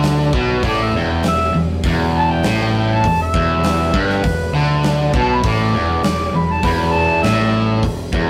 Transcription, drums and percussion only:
0.03 snare, open hi-hat
0.33 kick
0.63 kick, open hi-hat
1.23 snare, open hi-hat
1.84 kick, open hi-hat
2.43 snare, open hi-hat
3.04 kick, open hi-hat
3.34 kick
3.64 snare, open hi-hat
3.94 kick
4.10 snare
4.24 kick, open hi-hat
4.83 snare, open hi-hat
5.14 kick
5.44 kick, open hi-hat
6.03 snare, open hi-hat
6.63 kick, open hi-hat
7.23 snare, open hi-hat
7.83 kick, open hi-hat
8.13 kick

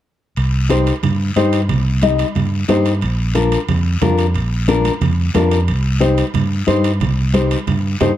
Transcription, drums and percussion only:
0.36 high timbale, long guiro
0.70 high conga, high timbale, short guiro
0.86 high timbale, short guiro
1.03 low conga, high timbale, long guiro
1.36 high conga, high timbale, short guiro
1.52 high timbale, short guiro
1.69 low conga, high timbale, long guiro
2.02 high conga, high timbale, short guiro
2.19 high timbale, short guiro
2.35 low conga, high timbale, long guiro
2.68 high conga, high timbale, low timbale, short guiro
2.85 high timbale, short guiro
3.01 high timbale, long guiro
3.35 high conga, high timbale, short guiro
3.52 high timbale, short guiro
3.69 low conga, high timbale, long guiro
4.02 high conga, low conga, high timbale, low timbale, short guiro
4.18 high timbale, short guiro
4.34 high timbale, long guiro
4.68 high conga, high timbale, short guiro
4.84 high conga, high timbale, short guiro
5.01 low conga, high timbale, long guiro
5.34 high conga, high timbale, low timbale, short guiro
5.51 high timbale, short guiro
5.68 high timbale, long guiro
6.01 high conga, high timbale, short guiro
6.17 high timbale, short guiro
6.34 low conga, high timbale, long guiro
6.67 high conga, high timbale, short guiro
6.84 high timbale, short guiro
7.00 low conga, high timbale, long guiro
7.34 high conga, high timbale, short guiro
7.51 high timbale, short guiro
7.67 low conga, high timbale, long guiro
8.01 high conga, low conga, high timbale, low timbale, short guiro

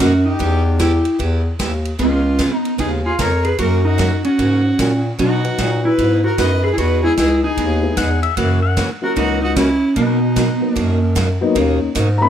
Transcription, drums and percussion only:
0.00 kick, snare, hi-hat pedal, ride
0.40 kick, ride
0.79 kick, snare, hi-hat pedal, ride
1.05 ride
1.20 kick, ride
1.59 kick, snare, hi-hat pedal, ride
1.85 ride
1.99 kick, ride
2.39 kick, snare, hi-hat pedal, ride
2.65 ride
2.79 kick, ride
3.19 kick, snare, hi-hat pedal, ride
3.45 ride
3.58 kick, ride
3.99 kick, snare, hi-hat pedal, ride
4.24 ride
4.39 kick, ride
4.79 kick, snare, hi-hat pedal, ride
5.19 kick, ride
5.44 ride
5.58 kick, snare, hi-hat pedal, ride
5.98 kick, ride
6.38 kick, snare, hi-hat pedal, ride
6.78 kick, ride
7.17 kick, snare, hi-hat pedal, ride
7.57 kick, ride
7.97 kick, snare, hi-hat pedal, ride
8.23 ride
8.37 kick, ride
8.77 kick, snare, hi-hat pedal, ride
9.16 kick, ride
9.56 kick, snare, hi-hat pedal, ride
9.96 kick, ride
10.36 kick, snare, hi-hat pedal, ride
10.76 kick, ride
11.16 kick, snare, hi-hat pedal, ride
11.56 kick, ride
11.95 kick, hi-hat pedal, ride

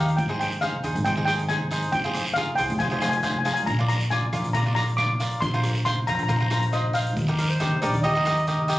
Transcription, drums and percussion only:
0.08 closed hi-hat
0.18 kick, closed hi-hat, long guiro
0.41 cross-stick, closed hi-hat
0.52 closed hi-hat
0.62 kick, closed hi-hat, short guiro
0.84 closed hi-hat
0.96 closed hi-hat
1.05 kick, closed hi-hat, long guiro
1.27 cross-stick, closed hi-hat, short guiro
1.39 closed hi-hat
1.48 kick, closed hi-hat, short guiro
1.71 closed hi-hat, short guiro
1.82 closed hi-hat
1.93 kick, closed hi-hat, long guiro
2.14 cross-stick, closed hi-hat
2.26 closed hi-hat
2.36 kick, closed hi-hat, short guiro
2.58 closed hi-hat
2.70 closed hi-hat
2.80 kick, closed hi-hat, long guiro
3.02 cross-stick, closed hi-hat, short guiro
3.13 closed hi-hat
3.23 kick, closed hi-hat, short guiro
3.45 closed hi-hat, short guiro
3.57 closed hi-hat
3.67 kick, closed hi-hat, long guiro
3.89 cross-stick, closed hi-hat
4.01 closed hi-hat
4.11 kick, closed hi-hat, short guiro
4.33 cross-stick, closed hi-hat
4.44 closed hi-hat
4.54 kick, closed hi-hat, long guiro
4.76 cross-stick, closed hi-hat, short guiro
4.88 closed hi-hat
4.98 kick, cross-stick, closed hi-hat, short guiro
5.20 closed hi-hat, short guiro
5.31 closed hi-hat
5.42 kick, closed hi-hat, long guiro
5.64 cross-stick, closed hi-hat
5.75 closed hi-hat
5.86 kick, closed hi-hat, short guiro
6.07 closed hi-hat
6.19 closed hi-hat
6.29 kick, closed hi-hat, long guiro
6.51 cross-stick, closed hi-hat, short guiro
6.63 closed hi-hat
6.73 kick, closed hi-hat, short guiro
6.95 closed hi-hat, short guiro
7.07 closed hi-hat
7.17 kick, closed hi-hat, long guiro
7.38 cross-stick, closed hi-hat
7.50 closed hi-hat
7.60 kick, closed hi-hat, short guiro
7.82 closed hi-hat
7.94 closed hi-hat
8.04 kick, closed hi-hat, long guiro
8.26 cross-stick, closed hi-hat, short guiro
8.37 closed hi-hat
8.47 kick, closed hi-hat, short guiro
8.69 closed hi-hat, short guiro

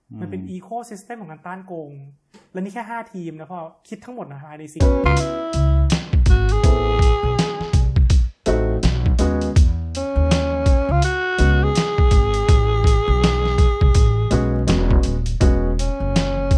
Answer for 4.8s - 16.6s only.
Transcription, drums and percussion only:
4.80 kick, closed hi-hat
5.17 closed hi-hat
5.53 closed hi-hat
5.90 snare, closed hi-hat
6.13 kick
6.26 kick, closed hi-hat
6.49 closed hi-hat
6.64 kick, closed hi-hat
6.99 kick, closed hi-hat
7.39 snare, closed hi-hat
7.61 snare
7.73 kick, closed hi-hat
7.96 kick
8.10 kick, closed hi-hat
8.46 closed hi-hat
8.83 snare, closed hi-hat
9.06 kick
9.19 closed hi-hat
9.41 closed hi-hat
9.56 kick, closed hi-hat
9.95 closed hi-hat
10.31 snare, closed hi-hat
10.66 kick, closed hi-hat
11.02 closed hi-hat
11.38 closed hi-hat
11.75 snare, closed hi-hat
11.98 kick
12.11 kick, closed hi-hat
12.34 closed hi-hat
12.49 kick, closed hi-hat
12.84 kick, closed hi-hat
13.24 snare, closed hi-hat
13.46 snare
13.58 kick, closed hi-hat
13.81 kick
13.94 kick, closed hi-hat
14.31 closed hi-hat
14.68 snare, closed hi-hat
14.91 kick
15.03 closed hi-hat
15.26 closed hi-hat
15.41 kick, closed hi-hat
15.79 closed hi-hat
16.16 snare, closed hi-hat
16.51 kick, closed hi-hat

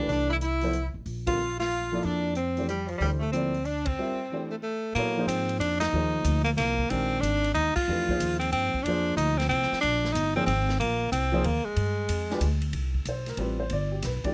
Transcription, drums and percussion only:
0.09 open hi-hat
0.41 closed hi-hat
0.61 open hi-hat
0.73 closed hi-hat
1.06 open hi-hat
1.27 kick, ride
1.60 snare, open hi-hat
1.71 open hi-hat
2.03 open hi-hat
2.35 closed hi-hat
2.57 open hi-hat
2.69 closed hi-hat
2.88 open hi-hat
3.01 open hi-hat
3.33 closed hi-hat
3.54 open hi-hat
3.65 open hi-hat
3.86 kick, ride
4.96 ride
5.29 hi-hat pedal, ride
5.49 ride
5.61 ride
5.81 snare, ride
6.24 hi-hat pedal, ride
6.46 ride
6.58 snare, ride
6.79 kick
6.90 ride
7.23 hi-hat pedal, ride
7.44 ride
7.55 ride
7.76 kick, crash
8.09 kick
8.20 hi-hat pedal, ride
8.41 ride
8.53 ride
8.74 kick
8.86 ride
9.18 hi-hat pedal, ride
9.40 snare, ride
9.51 ride
9.62 snare
9.73 snare
9.83 ride
10.05 snare
10.15 hi-hat pedal, ride
10.48 ride
10.69 snare
10.81 ride
11.13 hi-hat pedal, ride
11.44 ride
11.76 ride
12.09 hi-hat pedal, ride
12.30 snare
12.41 hi-hat pedal, ride
12.62 ride
12.73 ride
12.95 kick
13.05 hi-hat pedal, ride
13.26 snare, ride
13.37 ride
13.70 ride
14.02 snare, hi-hat pedal, ride
14.24 kick, ride

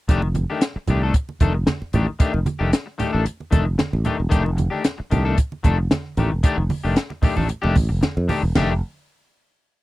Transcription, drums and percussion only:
0.09 kick, closed hi-hat
0.22 muted conga
0.35 closed hi-hat, high conga
0.61 snare, closed hi-hat
0.87 closed hi-hat, low conga
1.14 kick, closed hi-hat
1.29 muted conga
1.40 kick, closed hi-hat, high conga
1.67 snare, closed hi-hat, muted conga, high conga
1.82 muted conga
1.93 closed hi-hat, low conga
2.20 kick, closed hi-hat
2.34 muted conga
2.46 closed hi-hat, high conga
2.73 snare, closed hi-hat
3.00 closed hi-hat, low conga
3.26 closed hi-hat, muted conga
3.40 muted conga
3.52 kick, closed hi-hat, high conga
3.79 snare, closed hi-hat, muted conga, high conga
3.93 muted conga
4.05 closed hi-hat, low conga
4.31 kick, closed hi-hat
4.46 muted conga
4.58 closed hi-hat, high conga
4.84 snare, closed hi-hat, muted conga
5.11 closed hi-hat, low conga
5.38 kick, closed hi-hat, muted conga
5.52 muted conga
5.64 kick, closed hi-hat, high conga
5.91 snare, closed hi-hat, muted conga, high conga
6.17 closed hi-hat, low conga
6.43 kick, closed hi-hat
6.70 open hi-hat, high conga
6.96 snare, closed hi-hat
7.10 muted conga
7.22 kick, open hi-hat, low conga
7.37 low conga
7.49 closed hi-hat, muted conga
7.64 muted conga
7.76 kick, open hi-hat, high conga
8.03 snare, closed hi-hat, muted conga, high conga
8.17 muted conga
8.29 open hi-hat, high conga, low conga
8.55 snare, crash, high conga

